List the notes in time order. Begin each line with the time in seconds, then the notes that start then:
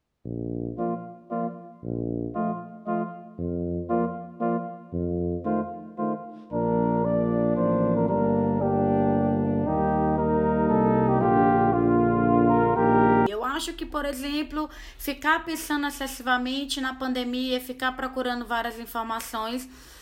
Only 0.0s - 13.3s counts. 0.25 A#1
0.78 F3 A#3 F4 D5
1.30 F3 A#3 F4 D5
1.83 A#1
2.35 F3 A3 F4 D#5
2.86 F3 A3 F4 D#5
3.38 F2
3.89 F3 A#3 F4 D5
4.40 F3 A#3 F4 D5
4.93 F2
5.45 D#3 A3 F4 C5
5.98 D#3 A3 F4 C5
6.52 A#1 F3 A#3 D4 A#4
7.05 F3 A#3 D4 D5
7.56 A1 C5
7.96 A#4
8.08 G1 G3 A#3 D4 A#4
8.61 G3 A#3 D4 G4
9.66 D#2 G3 A#3 D#4 G4
10.18 G3 A#3 D#4 A#4
10.69 C2 A4
11.09 G4
11.21 A#1 D3 A#3 F4 G4
11.73 D3 A#3 F4
12.50 A#4
12.76 A#1 D#3 A#3 G4 A#4